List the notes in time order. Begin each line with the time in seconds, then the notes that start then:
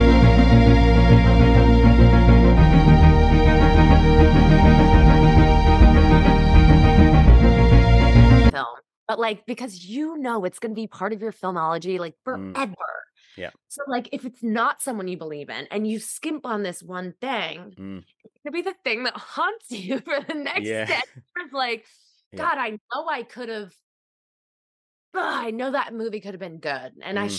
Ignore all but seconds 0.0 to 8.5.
Already playing: A#1 F3 A#3 C#4 A#4 F5
0.07 A#2 A#3 C4 F4
0.22 A#1 A#2 A#3 C#4
0.36 A#2 A#3 C4 F4
0.51 A#1 A#2 A#3 C#4 F4
0.66 A#2 A#3 C#4
0.81 A#2
0.95 A#2 C#4 A#4
1.09 A#1 A#2 A#3 C#4
1.24 A#2 C4 A#4
1.39 A#1 A#2 A#3 C#4
1.54 A#2 C4 C#4
1.68 A#3
1.84 A#2 A#3 C#4
1.98 A#1 A#2 A#3 C4 F4
2.12 A#2 A#3 C#4 F4
2.27 A#1 A#2 A#3 C#4
2.41 A#2 A#3 C4 F4
2.57 D#1 D#2 D#3 G3 A#3 D#4 A#4 G5, taiko
2.71 D#3 A#3 C#4
2.86 D#2 D#3 A#3 D#4
3.00 D#2 D#3 D#4
3.16 D#2
3.31 D#2 D#3 D#4
3.45 D#2 D#3 D#4
3.60 D#2 D#3 C#4 D#4
3.74 D#2 D#3 D#4
3.89 D#2 D#3 G3 C#4
4.03 D#3
4.18 D#2 D#3 D#4
4.32 D#2 D#3 A#3 C#4
4.48 D#3 A#3 D#4
4.62 D#2 D#3 D#4
4.77 D#3 A#3 C#4
4.92 D#2 D#3 D#4, taiko
5.06 D#3 A#3 C#4
5.21 D#2 D#3 A#3 D#4
5.35 D#2 D#3 D#4, taiko
5.50 D#2
5.66 D#2 D#3 D#4
5.80 D#2 D#3 D#4, taiko
5.95 D#2 D#3 C#4 D#4
6.10 D#2 D#3 D#4
6.24 D#2 D#3 G3 C#4
6.38 D#3
6.53 D#2 D#3 D#4, taiko
6.68 D#2 D#3 A#3 C#4, taiko high
6.82 D#3 A#3 D#4, taiko low-mid
6.97 D#2 D#3 D#4, taiko high
7.12 D#3 A#3 C#4, taiko low
7.26 A#1 A#2 F3 A#3 C#4 A#4 F5, taiko
7.42 A#2 A#3 C4 F4
7.56 A#1 A#2 A#3 C#4 F4
7.71 A#2 A#3 C#4, taiko
7.86 A#2
8.00 A#2 C#4 A#4
8.15 A#1 A#2 A#3 C#4, taiko
8.30 A#2 C4 A#4
8.44 A#1 A#2 A#3 C#4